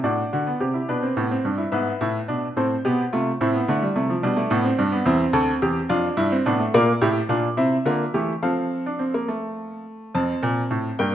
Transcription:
grand piano
0.04 A2 D4 F#4 D5
0.33 D3 F#4
0.47 B3
0.60 C3 C4 G4
0.74 E4
0.89 B2 D4 B4
1.03 C4
1.17 A2 B3
1.31 C4
1.45 G2 D4
1.58 E4
1.72 G#2 B3 B4 E5
2.01 A2 E4
2.28 B2 D4
2.56 A2 C4 A4 C5
2.85 B2 B3 G4
3.13 C3 A3 F4
3.41 A2 C4 E4
3.54 B3
3.68 D3 A3
3.82 G3
3.96 C3 A3
4.10 F3
4.23 B2 G3 D4
4.37 A3
4.50 A2 B3
4.64 C4
4.79 G2 D4
4.92 B3
5.06 E2 C4 E4
5.33 D2 A4
5.62 E2 G4
5.89 F2 D4 F4
6.17 G2 E4
6.32 C4
6.46 A2 B3 D4
6.60 A3
6.74 A#2 A#3 F4 D5
7.01 A2 E4 G4
7.29 A#2 D4 F4
7.57 C3 C4 E4 E5
7.85 D3 A#3 F4
8.14 E3 A3 G4
8.43 F3 C4 A4 F5
8.86 D4
8.99 C4
9.14 A#3
9.28 A3
10.14 F2 C4 A5
10.43 A#2
10.71 A2
10.99 G2 A#3 G5

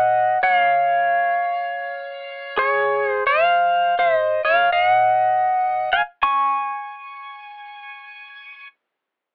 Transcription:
pedal steel guitar
Already playing: D#5 F#5
0.43 C#5 F#5
0.54 F5
2.57 G#4 C#5
3.09 C5
3.27 C5 F5
3.99 C5 E5
4.17 D#5
4.45 C#5 F5
4.72 D#5 F5
4.84 F#5
5.93 F5 G#5
6.23 G#5 C#6

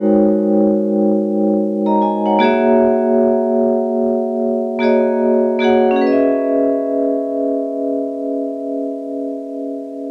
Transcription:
vibraphone
Already playing: G#3 D#4 F#4 A#4 C#5 G5
1.86 D#5 A#5
2.02 D#5 G#5
2.26 C#5 F#5
2.39 A#3 F#4 G#4 C#5
2.44 E5
4.79 A#3 F#4 G#4 C#5
4.84 D#5
5.59 A#3 F#4 G#4 C#5
5.64 F#5
5.91 C#4
5.96 G#4
6.01 B4
6.07 D#5
6.12 E5

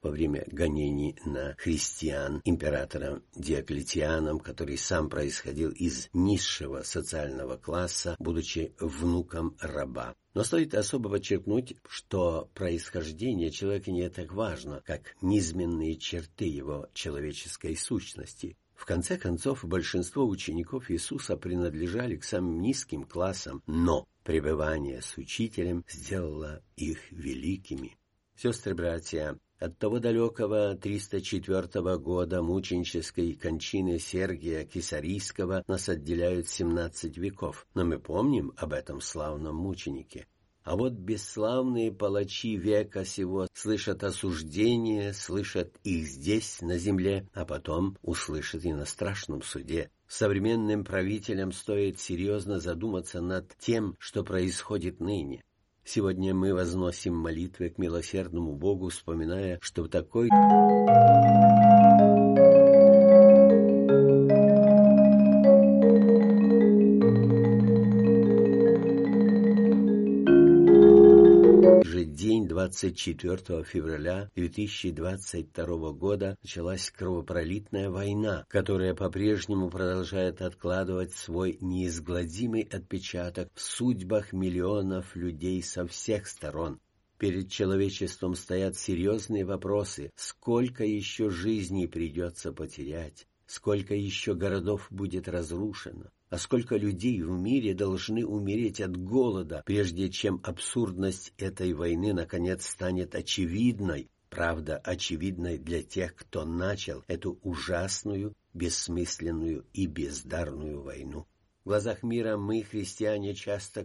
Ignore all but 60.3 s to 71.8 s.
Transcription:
marimba
Already playing: G#3
60.32 B4 G#5
60.43 G#5
60.50 G#4 F#5
60.69 B4
60.87 A#2 F5
60.95 F5
61.01 F5
61.07 C#4 F5
61.15 F5
61.23 G#3 F5
61.28 F5
61.35 F5
61.42 F#3 F5
61.50 F5
61.57 F5
61.62 G#3 F5
61.71 F5
61.78 C#4 F5
61.84 F5
61.90 F5
61.99 G#4 D#5
62.17 C#4
62.36 F3 C#5
62.44 C#5
62.52 C#4 C#5
62.59 C#5
62.67 C#5
62.73 G#3 C#5
62.81 C#5
62.87 C#5
62.92 F#3 C#5
63.01 C#5
63.08 G#3 C#5
63.15 C#5
63.22 C#5
63.29 C#4 C#5
63.36 C#5
63.50 G#4 A#4
63.69 C#4
63.89 C#3 G#4
64.09 C#4
64.29 G#3 D#5
64.36 D#5
64.43 D#5
64.48 F#3 D#5
64.56 D#5
64.63 D#5
64.68 G#3 D#5
64.78 D#5
64.84 C#4 D#5
64.91 D#5
64.98 D#5
65.05 G#3 D#5
65.12 D#5
65.19 D#5
65.24 C#4 D#5
65.32 D#5
65.44 G#3 C#5
65.63 C#4
65.82 G#3 A#4
65.90 A#4
65.96 A#4
66.02 F#3 A#4
66.09 A#4
66.16 A#4
66.21 G#3 A#4
66.30 A#4
66.37 C#4 A#4
66.44 A#4
66.50 A#4
66.61 G#3 G#4
66.81 C#4
67.01 A#2 A#4
67.08 A#4
67.16 A#4
67.23 C#4 A#4
67.30 A#4
67.37 A#4
67.44 G#3 A#4
67.53 A#4
67.60 F#3 A#4
67.68 A#4
67.76 A#4
67.83 G#3 A#4
67.92 A#4
67.99 A#4
68.05 C#4 A#4
68.15 A#4
68.23 G#4 A#4
68.31 A#4
68.38 A#4
68.45 C#4 A#4
68.53 A#4
68.61 A#4
68.66 F3 A#4
68.75 A#4
68.83 C#4 A#4
68.89 A#4
68.98 A#4
69.05 G#3 A#4
69.13 A#4
69.21 A#4
69.26 F#3 A#4
69.36 A#4
69.44 G#3 A#4
69.51 A#4
69.57 A#4
69.65 C#4 A#4
69.72 A#4
69.88 G#4
70.07 C#4
70.27 D#3 C#4 F4
70.47 F#3
70.67 G#3 F4 G#4
70.75 F4 G#4
70.82 F4 G#4
70.87 F#3 F4 G#4
70.97 F4 G#4
71.04 F3 F4 G#4
71.10 F4 G#4
71.18 F4 G#4
71.25 F#3 F4 G#4
71.33 F4 G#4
71.44 G#3 F#4 A#4
71.63 F#3 A#4 C#5

